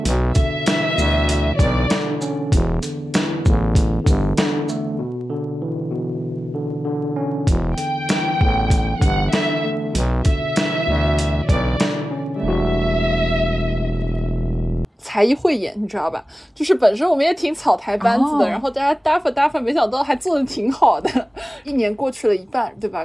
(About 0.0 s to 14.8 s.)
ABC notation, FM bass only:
X:1
M:4/4
L:1/8
Q:"Swing 16ths" 1/4=97
K:Em
V:1 name="FM bass" clef=bass
B,,, z2 D,,2 B,,, z2 | E,,, z2 A,,,2 G,,, z2 | z8 | E,,, z2 A,,,2 G,,, z2 |
B,,, z2 D,,2 B,,, z2 | E,,,8 |]